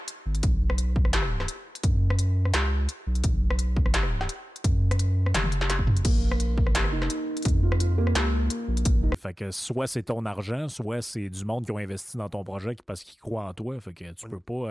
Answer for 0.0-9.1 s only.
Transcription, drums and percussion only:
0.08 closed hi-hat medium
0.35 closed hi-hat soft
0.43 kick loud
0.43 closed hi-hat medium
0.70 cross-stick medium
0.78 closed hi-hat medium
0.96 kick loud
1.05 cross-stick medium
1.13 snare loud
1.13 closed hi-hat medium
1.22 cross-stick soft
1.40 cross-stick medium
1.40 snare soft
1.48 closed hi-hat medium
1.75 closed hi-hat soft
1.83 kick loud
1.83 closed hi-hat medium
2.10 cross-stick medium
2.19 closed hi-hat medium
2.45 cross-stick medium
2.54 snare loud
2.54 closed hi-hat medium
2.89 closed hi-hat medium
3.15 closed hi-hat soft
3.24 kick loud
3.24 closed hi-hat medium
3.50 cross-stick medium
3.59 closed hi-hat medium
3.76 kick medium
3.86 cross-stick medium
3.94 snare loud
3.94 closed hi-hat medium
4.03 cross-stick medium
4.21 cross-stick medium
4.21 snare soft
4.29 closed hi-hat medium
4.56 closed hi-hat soft
4.64 kick loud
4.64 closed hi-hat medium
4.91 cross-stick medium
4.91 closed hi-hat soft
4.99 closed hi-hat medium
5.26 cross-stick medium
5.34 snare loud
5.34 closed hi-hat medium
5.34 high tom medium
5.44 high tom medium
5.52 closed hi-hat soft
5.61 snare medium
5.70 snare medium
5.70 closed hi-hat medium
5.79 kick medium
5.87 mid tom loud
5.97 closed hi-hat soft
6.05 kick loud
6.05 closed hi-hat medium
6.05 crash medium
6.32 cross-stick medium
6.40 closed hi-hat medium
6.58 kick loud
6.67 cross-stick medium
6.75 snare loud
6.75 closed hi-hat medium
6.84 cross-stick medium
7.02 cross-stick medium
7.02 snare soft
7.10 closed hi-hat medium
7.37 closed hi-hat soft
7.42 closed hi-hat soft
7.45 kick loud
7.45 closed hi-hat medium
7.48 closed hi-hat soft
7.72 cross-stick medium
7.80 closed hi-hat medium
8.07 cross-stick medium
8.15 snare loud
8.15 closed hi-hat medium
8.50 closed hi-hat medium
8.77 closed hi-hat soft
8.85 kick loud
8.85 closed hi-hat medium

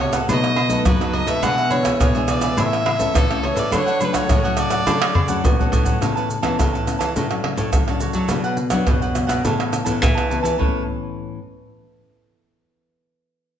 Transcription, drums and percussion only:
0.13 pandeiro medium
0.13 tamborim medium
0.13 maracas medium
0.13 surdo soft
0.29 pandeiro medium
0.29 low agogo medium
0.29 maracas medium
0.29 surdo medium
0.44 pandeiro soft
0.44 tamborim medium
0.44 maracas soft
0.56 pandeiro medium
0.56 tamborim medium
0.56 low agogo medium
0.70 pandeiro medium
0.70 maracas medium
0.70 surdo soft
0.85 pandeiro medium
0.85 tamborim medium
0.85 high agogo loud
0.85 maracas loud
0.85 surdo loud
1.01 pandeiro soft
1.01 tamborim medium
1.01 maracas soft
1.01 surdo soft
1.13 pandeiro medium
1.13 high agogo medium
1.27 pandeiro medium
1.27 maracas medium
1.27 surdo soft
1.43 pandeiro medium
1.43 tamborim medium
1.43 low agogo medium
1.43 maracas medium
1.43 surdo medium
1.58 pandeiro soft
1.58 maracas soft
1.71 pandeiro medium
1.71 low agogo medium
1.71 maracas medium
1.85 pandeiro medium
1.85 tamborim medium
1.85 maracas medium
1.85 surdo soft
2.01 pandeiro medium
2.01 tamborim medium
2.01 high agogo medium
2.01 maracas medium
2.01 surdo loud
2.15 pandeiro soft
2.15 high agogo medium
2.15 maracas soft
2.28 pandeiro medium
2.28 tamborim medium
2.28 high agogo medium
2.28 maracas medium
2.41 pandeiro medium
2.41 tamborim medium
2.41 maracas medium
2.41 surdo soft
2.58 pandeiro medium
2.58 low agogo medium
2.58 maracas medium
2.58 surdo medium
2.73 pandeiro soft
2.73 tamborim medium
2.73 maracas soft
2.86 pandeiro medium
2.86 tamborim medium
2.86 low agogo medium
3.00 pandeiro medium
3.00 maracas medium
3.00 surdo soft
3.15 pandeiro medium
3.15 tamborim loud
3.15 high agogo medium
3.15 maracas loud
3.15 surdo loud
3.31 pandeiro soft
3.31 tamborim medium
3.31 maracas soft
3.31 surdo soft
3.43 pandeiro medium
3.43 high agogo medium
3.57 pandeiro medium
3.57 maracas medium
3.57 surdo soft
3.72 pandeiro medium
3.72 tamborim medium
3.72 low agogo medium
3.72 maracas medium
3.72 surdo medium
3.88 pandeiro soft
3.88 maracas soft
4.01 pandeiro medium
4.01 low agogo medium
4.01 maracas medium
4.14 pandeiro medium
4.14 tamborim medium
4.14 maracas medium
4.14 surdo soft
4.29 pandeiro medium
4.29 tamborim medium
4.29 high agogo medium
4.29 maracas medium
4.29 surdo loud
4.45 pandeiro soft
4.45 high agogo medium
4.45 maracas soft
4.57 pandeiro medium
4.57 tamborim medium
4.57 high agogo medium
4.57 maracas medium
4.70 pandeiro medium
4.70 tamborim medium
4.70 maracas medium
4.70 surdo soft
4.87 pandeiro medium
4.87 tamborim medium
4.87 low agogo medium
4.87 maracas medium
4.87 surdo medium
5.02 pandeiro soft
5.02 tamborim loud
5.02 maracas soft
5.15 surdo medium
5.15 pandeiro medium
5.15 low agogo medium
5.28 pandeiro medium
5.28 maracas medium
5.28 surdo soft
5.45 pandeiro medium
5.45 high agogo loud
5.45 maracas medium
5.45 surdo loud
5.60 pandeiro soft
5.60 maracas soft
5.60 surdo loud
5.73 pandeiro medium
5.73 high agogo medium
5.73 maracas medium
5.73 surdo medium
5.86 pandeiro medium
5.86 maracas loud
5.86 surdo loud
6.02 pandeiro medium
6.02 tamborim medium
6.02 maracas medium
6.02 surdo medium
6.17 pandeiro soft
6.17 maracas soft
6.30 pandeiro soft
6.30 maracas medium
6.43 pandeiro medium
6.43 tamborim medium
6.43 maracas medium
6.43 surdo soft
6.59 pandeiro medium
6.59 tamborim medium
6.59 maracas medium
6.59 surdo medium
6.75 pandeiro soft
6.75 maracas soft
6.87 pandeiro soft
6.87 tamborim medium
6.87 maracas medium
7.01 pandeiro medium
7.01 tamborim medium
7.01 maracas medium
7.01 surdo soft
7.16 pandeiro medium
7.16 maracas medium
7.16 surdo medium
7.31 pandeiro soft
7.31 tamborim medium
7.31 maracas soft
7.44 pandeiro medium
7.44 tamborim medium
7.57 pandeiro medium
7.57 maracas medium
7.57 surdo soft
7.73 pandeiro medium
7.73 tamborim medium
7.73 maracas medium
7.73 surdo loud
7.88 pandeiro soft
7.88 tamborim medium
7.88 maracas soft
7.88 surdo soft
8.00 pandeiro medium
8.00 maracas medium
8.13 pandeiro medium
8.13 maracas medium
8.13 surdo soft
8.29 pandeiro medium
8.29 tamborim medium
8.29 maracas medium
8.29 surdo medium
8.44 pandeiro soft
8.44 maracas soft
8.57 pandeiro medium
8.57 maracas medium
8.70 pandeiro medium
8.70 tamborim medium
8.70 maracas medium
8.70 surdo soft
8.87 pandeiro medium
8.87 tamborim medium
8.87 maracas medium
8.87 surdo loud
9.02 pandeiro soft
9.02 maracas soft
9.15 pandeiro medium
9.15 tamborim medium
9.15 maracas medium
9.29 pandeiro medium
9.29 tamborim medium
9.29 maracas medium
9.29 surdo soft
9.45 pandeiro medium
9.45 maracas medium
9.45 surdo medium
9.60 pandeiro soft
9.60 tamborim medium
9.60 maracas soft
9.73 pandeiro medium
9.73 tamborim medium
9.73 maracas medium
9.86 pandeiro medium
9.86 maracas medium
9.86 surdo soft
10.03 pandeiro medium
10.03 tamborim medium
10.03 maracas medium
10.03 surdo loud
10.18 pandeiro soft
10.18 tamborim medium
10.18 maracas soft
10.18 surdo soft
10.31 pandeiro medium
10.31 maracas medium
10.45 pandeiro medium
10.45 maracas medium
10.45 surdo soft
10.61 surdo loud

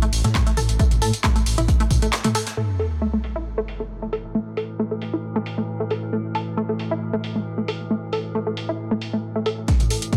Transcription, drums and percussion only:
0.02 closed hi-hat medium
0.13 closed hi-hat medium
0.13 open hi-hat loud
0.13 tambourine medium
0.24 snare medium
0.24 closed hi-hat medium
0.24 mid tom medium
0.24 tambourine soft
0.35 kick loud
0.35 snare loud
0.35 clap loud
0.35 closed hi-hat loud
0.35 closed hi-hat medium
0.35 tambourine soft
0.46 snare soft
0.46 closed hi-hat medium
0.57 closed hi-hat medium
0.57 mid tom medium
0.57 open hi-hat loud
0.57 tambourine medium
0.69 closed hi-hat medium
0.69 closed hi-hat soft
0.69 tambourine soft
0.79 kick loud
0.79 closed hi-hat medium
0.79 tambourine soft
0.91 closed hi-hat medium
0.91 mid tom medium
0.91 tambourine soft
1.02 closed hi-hat medium
1.02 open hi-hat loud
1.02 tambourine medium
1.13 closed hi-hat medium
1.13 tambourine soft
1.24 kick loud
1.24 snare loud
1.24 clap loud
1.24 closed hi-hat medium
1.24 mid tom medium
1.24 tambourine soft
1.36 closed hi-hat medium
1.36 tambourine soft
1.46 open hi-hat loud
1.46 open hi-hat medium
1.46 tambourine medium
1.58 closed hi-hat medium
1.58 mid tom medium
1.58 tambourine soft
1.68 kick loud
1.68 closed hi-hat medium
1.68 tambourine soft
1.80 closed hi-hat medium
1.80 closed hi-hat soft
1.91 kick medium
1.91 closed hi-hat medium
1.91 mid tom medium
1.91 open hi-hat loud
1.91 tambourine medium
2.02 closed hi-hat medium
2.02 tambourine soft
2.13 snare loud
2.13 clap loud
2.13 closed hi-hat medium
2.13 tambourine soft
2.24 clap soft
2.24 closed hi-hat medium
2.24 closed hi-hat soft
2.24 mid tom medium
2.24 tambourine soft
2.34 snare loud
2.34 closed hi-hat medium
2.34 open hi-hat loud
2.34 tambourine medium
2.47 snare loud
2.47 closed hi-hat medium
2.47 tambourine soft
2.79 open hi-hat loud
3.24 open hi-hat loud
3.68 open hi-hat loud
4.13 open hi-hat loud
4.57 open hi-hat loud
5.02 open hi-hat loud
5.46 open hi-hat loud
5.90 open hi-hat loud
6.35 open hi-hat loud
6.79 open hi-hat loud
7.24 open hi-hat loud
7.68 open hi-hat loud
8.13 open hi-hat loud
8.57 open hi-hat loud
9.01 open hi-hat loud
9.46 open hi-hat loud
9.68 kick loud
9.68 snare soft
9.68 closed hi-hat medium
9.68 tambourine soft
9.80 closed hi-hat medium
9.80 mid tom medium
9.80 tambourine soft
9.90 open hi-hat loud
9.90 tambourine medium
10.02 closed hi-hat medium
10.02 tambourine soft
10.13 kick loud
10.13 snare soft
10.13 closed hi-hat medium
10.13 mid tom medium
10.13 tambourine soft

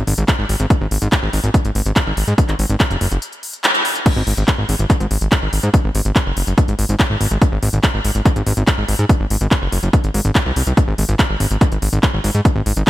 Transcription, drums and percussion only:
0.07 open hi-hat loud
0.18 closed hi-hat medium
0.28 kick loud
0.28 clap loud
0.28 closed hi-hat medium
0.49 open hi-hat loud
0.60 closed hi-hat medium
0.70 kick loud
0.70 closed hi-hat medium
0.91 open hi-hat loud
1.02 closed hi-hat medium
1.12 kick loud
1.12 clap loud
1.12 closed hi-hat medium
1.33 open hi-hat medium
1.44 closed hi-hat medium
1.54 kick loud
1.54 closed hi-hat medium
1.65 closed hi-hat soft
1.75 open hi-hat medium
1.86 closed hi-hat medium
1.96 kick loud
1.96 clap loud
1.96 closed hi-hat medium
2.17 open hi-hat loud
2.28 closed hi-hat soft
2.38 kick loud
2.38 closed hi-hat medium
2.49 clap soft
2.49 closed hi-hat soft
2.59 open hi-hat loud
2.70 closed hi-hat medium
2.80 kick loud
2.80 clap loud
2.80 closed hi-hat medium
2.91 closed hi-hat soft
3.01 open hi-hat loud
3.12 closed hi-hat medium
3.22 closed hi-hat medium
3.33 closed hi-hat soft
3.43 open hi-hat loud
3.54 closed hi-hat medium
3.64 clap loud
3.64 closed hi-hat medium
3.74 closed hi-hat soft
3.85 open hi-hat loud
3.95 closed hi-hat medium
4.06 kick loud
4.06 closed hi-hat medium
4.06 crash loud
4.27 open hi-hat medium
4.37 closed hi-hat medium
4.48 kick loud
4.48 clap loud
4.48 closed hi-hat medium
4.69 open hi-hat loud
4.79 closed hi-hat medium
4.90 kick loud
4.90 clap soft
4.90 closed hi-hat medium
5.00 closed hi-hat soft
5.11 open hi-hat loud
5.21 closed hi-hat medium
5.32 kick loud
5.32 clap loud
5.32 closed hi-hat medium
5.53 open hi-hat loud
5.63 closed hi-hat medium
5.74 kick loud
5.74 closed hi-hat medium
5.95 open hi-hat loud
6.05 closed hi-hat medium
6.16 kick loud
6.16 clap loud
6.16 closed hi-hat medium
6.37 open hi-hat loud
6.47 closed hi-hat medium
6.58 kick loud
6.58 closed hi-hat medium
6.68 closed hi-hat soft
6.79 open hi-hat loud
6.89 closed hi-hat medium
7.00 kick loud
7.00 clap loud
7.00 closed hi-hat medium
7.21 open hi-hat loud
7.31 closed hi-hat medium
7.42 kick loud
7.42 closed hi-hat medium
7.63 open hi-hat loud
7.73 closed hi-hat medium
7.84 kick loud
7.84 clap loud
7.84 closed hi-hat medium
8.05 open hi-hat loud
8.15 closed hi-hat medium
8.26 kick loud
8.26 clap soft
8.26 closed hi-hat medium
8.36 closed hi-hat soft
8.47 open hi-hat loud
8.57 closed hi-hat medium
8.67 kick loud
8.67 clap loud
8.67 closed hi-hat medium
8.88 open hi-hat loud
8.99 closed hi-hat soft
9.09 kick loud
9.09 closed hi-hat medium
9.30 open hi-hat loud
9.41 closed hi-hat medium
9.51 kick loud
9.51 clap loud
9.51 closed hi-hat medium
9.72 open hi-hat loud
9.83 closed hi-hat soft
9.93 kick loud
9.93 closed hi-hat medium
10.04 closed hi-hat soft
10.14 open hi-hat loud
10.25 closed hi-hat soft
10.35 kick loud
10.35 clap loud
10.35 closed hi-hat medium
10.56 open hi-hat loud
10.67 closed hi-hat medium
10.77 kick loud
10.77 closed hi-hat medium
10.98 open hi-hat loud
11.09 closed hi-hat medium
11.19 kick loud
11.19 clap loud
11.19 closed hi-hat medium
11.40 open hi-hat loud
11.51 closed hi-hat medium
11.61 kick loud
11.61 clap soft
11.61 closed hi-hat medium
11.72 closed hi-hat soft
11.82 open hi-hat loud
11.93 closed hi-hat medium
12.03 kick loud
12.03 clap loud
12.03 closed hi-hat medium
12.24 open hi-hat loud
12.35 closed hi-hat soft
12.45 kick loud
12.45 closed hi-hat medium
12.66 open hi-hat medium
12.77 closed hi-hat medium

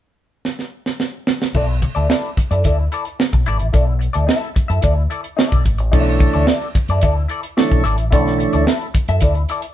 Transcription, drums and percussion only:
0.45 snare medium
0.59 snare soft
0.86 snare medium
1.00 snare medium
1.27 snare loud
1.42 snare medium
1.55 kick medium
1.55 crash medium
1.82 kick medium
1.82 closed hi-hat medium
1.96 closed hi-hat soft
2.10 snare loud
2.24 closed hi-hat soft
2.37 kick medium
2.37 closed hi-hat medium
2.51 closed hi-hat medium
2.64 kick medium
2.64 closed hi-hat medium
2.92 closed hi-hat medium
3.05 closed hi-hat medium
3.20 snare medium
3.33 kick medium
3.33 closed hi-hat soft
3.46 closed hi-hat medium
3.59 closed hi-hat medium
3.73 kick loud
3.73 closed hi-hat medium
4.01 closed hi-hat medium
4.14 closed hi-hat medium
4.29 snare medium
4.44 closed hi-hat soft
4.56 kick medium
4.56 closed hi-hat medium
4.70 closed hi-hat medium
4.82 kick medium
4.82 closed hi-hat medium
5.10 closed hi-hat medium
5.24 closed hi-hat medium
5.39 snare loud
5.52 kick medium
5.52 closed hi-hat soft
5.65 kick medium
5.65 closed hi-hat medium
5.78 closed hi-hat soft
5.93 kick loud
5.93 crash medium
6.20 kick loud
6.20 closed hi-hat medium
6.33 closed hi-hat medium
6.47 snare loud
6.61 closed hi-hat soft
6.75 kick loud
6.75 closed hi-hat medium
6.88 closed hi-hat medium
7.01 kick medium
7.01 closed hi-hat medium
7.29 closed hi-hat medium
7.43 closed hi-hat medium
7.58 snare loud
7.71 kick medium
7.71 closed hi-hat soft
7.85 closed hi-hat medium
7.98 closed hi-hat medium
8.12 kick loud
8.12 closed hi-hat medium
8.27 snare soft
8.40 closed hi-hat medium
8.53 closed hi-hat medium
8.67 snare medium
8.81 closed hi-hat soft
8.95 kick medium
8.95 closed hi-hat medium
9.08 closed hi-hat medium
9.20 kick medium
9.20 closed hi-hat medium
9.35 closed hi-hat soft
9.49 closed hi-hat medium
9.62 closed hi-hat medium

